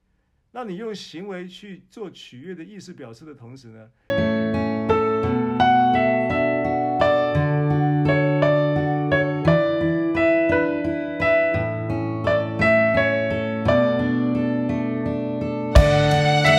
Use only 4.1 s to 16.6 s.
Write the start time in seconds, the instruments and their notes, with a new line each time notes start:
Already playing: steel-string acoustic guitar A2 E3 C#4 A4, grand piano C#5
4.18 steel-string acoustic guitar A3
4.54 steel-string acoustic guitar C#4
4.89 steel-string acoustic guitar A4, grand piano A4
5.23 steel-string acoustic guitar B2
5.60 steel-string acoustic guitar F#4, grand piano F#5
5.93 steel-string acoustic guitar A4, grand piano E5
6.30 steel-string acoustic guitar D4, grand piano E5
6.64 steel-string acoustic guitar F#4
7.00 steel-string acoustic guitar A4, grand piano D5
7.35 steel-string acoustic guitar D3
7.70 steel-string acoustic guitar F#4
8.05 steel-string acoustic guitar A4, grand piano C#5
8.42 grand piano D5
8.76 steel-string acoustic guitar F#4
9.11 steel-string acoustic guitar A4, grand piano C#5
9.45 steel-string acoustic guitar E3, grand piano D5
9.81 steel-string acoustic guitar E4
10.15 steel-string acoustic guitar B4, grand piano E5
10.49 steel-string acoustic guitar D4, grand piano B4
10.84 steel-string acoustic guitar E4
11.20 steel-string acoustic guitar B4, grand piano E5
11.54 steel-string acoustic guitar A2
11.90 steel-string acoustic guitar C#4
12.24 steel-string acoustic guitar A4, grand piano D5
12.59 steel-string acoustic guitar A3, grand piano E5
12.94 steel-string acoustic guitar C#4, grand piano C#5
13.30 steel-string acoustic guitar A4
13.65 steel-string acoustic guitar B2, grand piano D5
13.99 steel-string acoustic guitar D4
14.35 steel-string acoustic guitar A4
14.69 steel-string acoustic guitar A3
15.06 steel-string acoustic guitar D4
15.41 steel-string acoustic guitar A4
15.75 steel-string acoustic guitar D3, grand piano D5, violin section F#5, kick, crash
16.11 steel-string acoustic guitar D4, ride
16.44 steel-string acoustic guitar A3, grand piano E5, ride